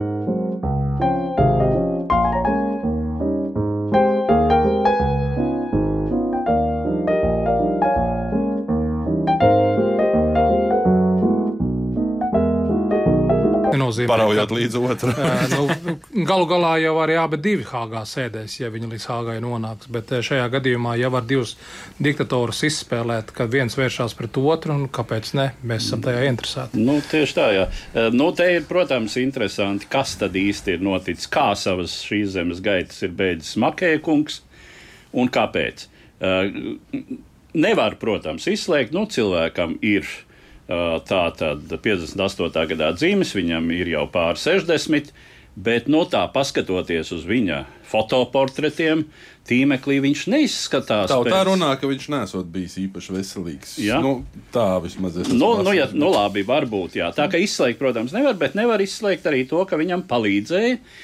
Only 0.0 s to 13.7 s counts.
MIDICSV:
0, 0, Header, 1, 2, 480
1, 0, Start_track
1, 0, Tempo, 372208
1, 809, Time_signature, 4, 2, 24, 8
1, 2720, Tempo, 361228
1, 7040, Tempo, 371978
1, 10400, Tempo, 364078
1, 17993, End_track
2, 0, Start_track
2, 0, Title_t, "Grand piano"
2, 0, Program_c, 0, 0
2, 0, Note_on_c, 0, 44, 62
2, 0, Note_on_c, 0, 70, 71
2, 0, Note_on_c, 0, 78, 97
2, 262, Note_off_c, 0, 44, 0
2, 345, Note_on_c, 0, 54, 43
2, 349, Note_on_c, 0, 56, 41
2, 355, Note_on_c, 0, 60, 45
2, 573, Note_off_c, 0, 78, 0
2, 587, Note_off_c, 0, 70, 0
2, 659, Note_off_c, 0, 54, 0
2, 660, Note_off_c, 0, 56, 0
2, 663, Note_off_c, 0, 60, 0
2, 811, Note_on_c, 0, 37, 65
2, 1223, Note_off_c, 0, 37, 0
2, 1286, Note_on_c, 0, 53, 50
2, 1296, Note_on_c, 0, 61, 55
2, 1297, Note_on_c, 0, 60, 48
2, 1307, Note_on_c, 0, 72, 66
2, 1309, Note_on_c, 0, 79, 88
2, 1607, Note_off_c, 0, 53, 0
2, 1612, Note_off_c, 0, 60, 0
2, 1612, Note_off_c, 0, 61, 0
2, 1744, Note_off_c, 0, 72, 0
2, 1745, Note_off_c, 0, 79, 0
2, 1773, Note_on_c, 0, 77, 86
2, 1779, Note_on_c, 0, 32, 66
2, 1780, Note_on_c, 0, 68, 60
2, 1781, Note_on_c, 0, 48, 68
2, 2055, Note_off_c, 0, 68, 0
2, 2062, Note_on_c, 0, 75, 71
2, 2071, Note_on_c, 0, 67, 57
2, 2081, Note_off_c, 0, 77, 0
2, 2186, Note_off_c, 0, 32, 0
2, 2187, Note_off_c, 0, 48, 0
2, 2250, Note_on_c, 0, 53, 52
2, 2255, Note_on_c, 0, 60, 42
2, 2264, Note_on_c, 0, 61, 54
2, 2509, Note_off_c, 0, 75, 0
2, 2514, Note_off_c, 0, 67, 0
2, 2565, Note_off_c, 0, 53, 0
2, 2567, Note_off_c, 0, 60, 0
2, 2572, Note_off_c, 0, 61, 0
2, 2707, Note_on_c, 0, 84, 99
2, 2721, Note_on_c, 0, 34, 59
2, 2732, Note_on_c, 0, 77, 78
2, 2901, Note_on_c, 0, 80, 60
2, 2938, Note_off_c, 0, 77, 0
2, 2948, Note_off_c, 0, 84, 0
2, 3000, Note_off_c, 0, 80, 0
2, 3005, Note_on_c, 0, 82, 85
2, 3033, Note_on_c, 0, 73, 66
2, 3071, Note_off_c, 0, 82, 0
2, 3099, Note_off_c, 0, 73, 0
2, 3136, Note_off_c, 0, 34, 0
2, 3170, Note_on_c, 0, 80, 85
2, 3187, Note_on_c, 0, 73, 64
2, 3198, Note_on_c, 0, 56, 52
2, 3205, Note_on_c, 0, 61, 54
2, 3206, Note_on_c, 0, 58, 47
2, 3523, Note_off_c, 0, 56, 0
2, 3527, Note_off_c, 0, 58, 0
2, 3527, Note_off_c, 0, 61, 0
2, 3634, Note_off_c, 0, 80, 0
2, 3679, Note_on_c, 0, 39, 65
2, 4095, Note_off_c, 0, 39, 0
2, 4165, Note_on_c, 0, 61, 48
2, 4170, Note_on_c, 0, 55, 54
2, 4178, Note_on_c, 0, 63, 53
2, 4405, Note_off_c, 0, 73, 0
2, 4484, Note_off_c, 0, 61, 0
2, 4486, Note_off_c, 0, 55, 0
2, 4490, Note_off_c, 0, 63, 0
2, 4642, Note_on_c, 0, 44, 66
2, 5055, Note_off_c, 0, 44, 0
2, 5122, Note_on_c, 0, 56, 57
2, 5130, Note_on_c, 0, 60, 50
2, 5135, Note_on_c, 0, 67, 58
2, 5146, Note_on_c, 0, 72, 78
2, 5150, Note_on_c, 0, 79, 102
2, 5444, Note_off_c, 0, 56, 0
2, 5448, Note_off_c, 0, 60, 0
2, 5451, Note_off_c, 0, 67, 0
2, 5583, Note_off_c, 0, 72, 0
2, 5585, Note_off_c, 0, 79, 0
2, 5613, Note_on_c, 0, 68, 68
2, 5614, Note_on_c, 0, 77, 90
2, 5617, Note_on_c, 0, 39, 74
2, 5889, Note_off_c, 0, 68, 0
2, 5897, Note_on_c, 0, 79, 103
2, 5910, Note_on_c, 0, 70, 72
2, 5919, Note_off_c, 0, 77, 0
2, 6023, Note_off_c, 0, 39, 0
2, 6087, Note_on_c, 0, 56, 51
2, 6088, Note_on_c, 0, 67, 57
2, 6093, Note_on_c, 0, 60, 45
2, 6345, Note_off_c, 0, 79, 0
2, 6351, Note_off_c, 0, 70, 0
2, 6366, Note_on_c, 0, 80, 100
2, 6386, Note_on_c, 0, 71, 74
2, 6402, Note_off_c, 0, 56, 0
2, 6403, Note_off_c, 0, 67, 0
2, 6405, Note_off_c, 0, 60, 0
2, 6553, Note_on_c, 0, 37, 62
2, 6971, Note_off_c, 0, 37, 0
2, 7044, Note_on_c, 0, 59, 50
2, 7047, Note_on_c, 0, 61, 47
2, 7055, Note_on_c, 0, 63, 49
2, 7060, Note_on_c, 0, 65, 52
2, 7359, Note_off_c, 0, 59, 0
2, 7360, Note_off_c, 0, 61, 0
2, 7365, Note_off_c, 0, 63, 0
2, 7367, Note_off_c, 0, 65, 0
2, 7510, Note_on_c, 0, 32, 64
2, 7511, Note_on_c, 0, 44, 69
2, 7931, Note_off_c, 0, 32, 0
2, 7932, Note_off_c, 0, 44, 0
2, 7944, Note_off_c, 0, 80, 0
2, 7954, Note_off_c, 0, 71, 0
2, 8002, Note_on_c, 0, 59, 49
2, 8008, Note_on_c, 0, 61, 43
2, 8012, Note_on_c, 0, 63, 43
2, 8020, Note_on_c, 0, 65, 53
2, 8288, Note_on_c, 0, 79, 67
2, 8328, Note_off_c, 0, 59, 0
2, 8331, Note_off_c, 0, 61, 0
2, 8333, Note_off_c, 0, 63, 0
2, 8337, Note_off_c, 0, 65, 0
2, 8463, Note_on_c, 0, 77, 79
2, 8465, Note_off_c, 0, 79, 0
2, 8477, Note_on_c, 0, 74, 50
2, 8483, Note_on_c, 0, 70, 53
2, 8484, Note_on_c, 0, 39, 60
2, 8900, Note_off_c, 0, 39, 0
2, 8960, Note_on_c, 0, 55, 45
2, 8963, Note_on_c, 0, 53, 49
2, 8966, Note_on_c, 0, 62, 44
2, 8976, Note_on_c, 0, 63, 49
2, 9207, Note_off_c, 0, 77, 0
2, 9252, Note_on_c, 0, 75, 91
2, 9254, Note_off_c, 0, 70, 0
2, 9274, Note_on_c, 0, 70, 56
2, 9284, Note_on_c, 0, 67, 54
2, 9285, Note_off_c, 0, 55, 0
2, 9286, Note_off_c, 0, 53, 0
2, 9288, Note_off_c, 0, 62, 0
2, 9293, Note_off_c, 0, 63, 0
2, 9392, Note_off_c, 0, 74, 0
2, 9444, Note_on_c, 0, 34, 60
2, 9706, Note_off_c, 0, 75, 0
2, 9747, Note_on_c, 0, 77, 73
2, 9748, Note_off_c, 0, 70, 0
2, 9767, Note_on_c, 0, 70, 54
2, 9772, Note_on_c, 0, 74, 54
2, 9858, Note_off_c, 0, 34, 0
2, 9917, Note_on_c, 0, 53, 42
2, 9921, Note_on_c, 0, 55, 42
2, 9926, Note_on_c, 0, 62, 40
2, 9934, Note_on_c, 0, 63, 52
2, 10180, Note_off_c, 0, 67, 0
2, 10191, Note_off_c, 0, 77, 0
2, 10212, Note_on_c, 0, 80, 83
2, 10239, Note_off_c, 0, 53, 0
2, 10240, Note_off_c, 0, 55, 0
2, 10242, Note_on_c, 0, 77, 61
2, 10243, Note_off_c, 0, 62, 0
2, 10247, Note_off_c, 0, 63, 0
2, 10249, Note_on_c, 0, 73, 60
2, 10365, Note_off_c, 0, 70, 0
2, 10367, Note_off_c, 0, 74, 0
2, 10388, Note_on_c, 0, 34, 60
2, 10809, Note_off_c, 0, 34, 0
2, 10871, Note_on_c, 0, 56, 49
2, 10872, Note_on_c, 0, 58, 45
2, 10879, Note_on_c, 0, 61, 56
2, 11123, Note_off_c, 0, 80, 0
2, 11138, Note_off_c, 0, 77, 0
2, 11142, Note_off_c, 0, 73, 0
2, 11195, Note_off_c, 0, 56, 0
2, 11195, Note_off_c, 0, 58, 0
2, 11199, Note_off_c, 0, 61, 0
2, 11349, Note_on_c, 0, 39, 70
2, 11765, Note_off_c, 0, 39, 0
2, 11841, Note_on_c, 0, 52, 45
2, 11841, Note_on_c, 0, 55, 45
2, 11843, Note_on_c, 0, 61, 46
2, 11846, Note_on_c, 0, 63, 53
2, 12126, Note_on_c, 0, 79, 97
2, 12157, Note_off_c, 0, 52, 0
2, 12157, Note_off_c, 0, 55, 0
2, 12158, Note_off_c, 0, 61, 0
2, 12160, Note_off_c, 0, 63, 0
2, 12192, Note_off_c, 0, 79, 0
2, 12298, Note_on_c, 0, 77, 96
2, 12312, Note_on_c, 0, 44, 64
2, 12313, Note_on_c, 0, 60, 62
2, 12324, Note_on_c, 0, 72, 60
2, 12329, Note_on_c, 0, 70, 69
2, 12721, Note_off_c, 0, 44, 0
2, 12721, Note_off_c, 0, 60, 0
2, 12778, Note_on_c, 0, 58, 51
2, 12779, Note_on_c, 0, 60, 46
2, 12780, Note_on_c, 0, 56, 49
2, 12781, Note_on_c, 0, 65, 47
2, 12785, Note_on_c, 0, 67, 56
2, 13023, Note_off_c, 0, 77, 0
2, 13068, Note_on_c, 0, 75, 90
2, 13069, Note_off_c, 0, 67, 0
2, 13076, Note_off_c, 0, 72, 0
2, 13089, Note_on_c, 0, 67, 62
2, 13096, Note_on_c, 0, 72, 59
2, 13097, Note_off_c, 0, 56, 0
2, 13097, Note_off_c, 0, 58, 0
2, 13097, Note_off_c, 0, 60, 0
2, 13098, Note_off_c, 0, 65, 0
2, 13214, Note_off_c, 0, 70, 0
2, 13257, Note_on_c, 0, 39, 69
2, 13550, Note_on_c, 0, 77, 93
2, 13557, Note_off_c, 0, 72, 0
2, 13565, Note_off_c, 0, 75, 0
2, 13576, Note_on_c, 0, 72, 51
2, 13581, Note_on_c, 0, 70, 54
2, 13668, Note_off_c, 0, 39, 0
2, 13722, Note_off_c, 0, 67, 0
2, 13732, Note_on_c, 0, 58, 46
2, 13735, Note_on_c, 0, 56, 45
2, 13741, Note_on_c, 0, 67, 50
2, 13742, Note_on_c, 0, 60, 45
2, 13744, Note_on_c, 0, 65, 39
2, 13996, Note_off_c, 0, 77, 0
2, 14014, Note_on_c, 0, 78, 73
2, 14028, Note_on_c, 0, 69, 52
2, 14033, Note_on_c, 0, 71, 54
2, 14051, Note_off_c, 0, 58, 0
2, 14052, Note_off_c, 0, 56, 0
2, 14055, Note_off_c, 0, 60, 0
2, 14055, Note_off_c, 0, 67, 0
2, 14056, Note_off_c, 0, 65, 0
2, 14174, Note_off_c, 0, 72, 0
2, 14177, Note_off_c, 0, 70, 0
2, 14204, Note_on_c, 0, 42, 63
2, 14205, Note_on_c, 0, 54, 65
2, 14620, Note_off_c, 0, 42, 0
2, 14620, Note_off_c, 0, 54, 0
2, 14691, Note_on_c, 0, 56, 51
2, 14694, Note_on_c, 0, 57, 47
2, 14695, Note_on_c, 0, 64, 44
2, 14697, Note_on_c, 0, 66, 52
2, 14699, Note_on_c, 0, 59, 45
2, 14931, Note_off_c, 0, 78, 0
2, 14938, Note_off_c, 0, 69, 0
2, 14940, Note_off_c, 0, 71, 0
2, 15012, Note_off_c, 0, 56, 0
2, 15014, Note_off_c, 0, 57, 0
2, 15014, Note_off_c, 0, 64, 0
2, 15015, Note_off_c, 0, 66, 0
2, 15016, Note_off_c, 0, 59, 0
2, 15190, Note_on_c, 0, 35, 57
2, 15602, Note_off_c, 0, 35, 0
2, 15667, Note_on_c, 0, 57, 46
2, 15674, Note_on_c, 0, 59, 37
2, 15677, Note_on_c, 0, 63, 49
2, 15990, Note_off_c, 0, 57, 0
2, 15993, Note_off_c, 0, 59, 0
2, 15995, Note_off_c, 0, 63, 0
2, 16000, Note_on_c, 0, 78, 70
2, 16066, Note_off_c, 0, 78, 0
2, 16145, Note_on_c, 0, 40, 57
2, 16151, Note_on_c, 0, 56, 58
2, 16172, Note_on_c, 0, 70, 57
2, 16175, Note_on_c, 0, 76, 72
2, 16181, Note_on_c, 0, 68, 51
2, 16564, Note_off_c, 0, 40, 0
2, 16568, Note_off_c, 0, 56, 0
2, 16633, Note_on_c, 0, 56, 48
2, 16640, Note_on_c, 0, 58, 45
2, 16643, Note_on_c, 0, 63, 39
2, 16646, Note_on_c, 0, 66, 53
2, 16647, Note_on_c, 0, 64, 41
2, 16901, Note_off_c, 0, 76, 0
2, 16915, Note_off_c, 0, 66, 0
2, 16918, Note_off_c, 0, 68, 0
2, 16920, Note_on_c, 0, 75, 85
2, 16934, Note_on_c, 0, 66, 56
2, 16938, Note_on_c, 0, 68, 58
2, 16958, Note_off_c, 0, 56, 0
2, 16961, Note_off_c, 0, 58, 0
2, 16963, Note_off_c, 0, 63, 0
2, 16965, Note_off_c, 0, 64, 0
2, 17079, Note_off_c, 0, 70, 0
2, 17113, Note_on_c, 0, 51, 68
2, 17115, Note_on_c, 0, 35, 62
2, 17379, Note_off_c, 0, 75, 0
2, 17416, Note_off_c, 0, 68, 0
2, 17428, Note_on_c, 0, 76, 74
2, 17436, Note_on_c, 0, 68, 52
2, 17440, Note_on_c, 0, 70, 51
2, 17531, Note_off_c, 0, 51, 0
2, 17532, Note_off_c, 0, 35, 0
2, 17597, Note_off_c, 0, 66, 0
2, 17599, Note_on_c, 0, 56, 49
2, 17606, Note_on_c, 0, 63, 47
2, 17608, Note_on_c, 0, 58, 44
2, 17609, Note_on_c, 0, 64, 42
2, 17616, Note_on_c, 0, 66, 54
2, 17732, Note_off_c, 0, 76, 0
2, 17751, Note_on_c, 0, 76, 55
2, 17884, Note_off_c, 0, 76, 0
2, 17884, Note_on_c, 0, 79, 77
2, 17912, Note_on_c, 0, 72, 64
2, 17918, Note_off_c, 0, 56, 0
2, 17919, Note_on_c, 0, 75, 64
2, 17922, Note_off_c, 0, 63, 0
2, 17923, Note_off_c, 0, 58, 0
2, 17923, Note_off_c, 0, 64, 0
2, 17927, Note_off_c, 0, 66, 0
2, 17993, Note_off_c, 0, 68, 0
2, 17993, Note_off_c, 0, 70, 0
2, 17993, Note_off_c, 0, 72, 0
2, 17993, Note_off_c, 0, 75, 0
2, 17993, Note_off_c, 0, 79, 0
2, 17993, End_track
0, 0, End_of_file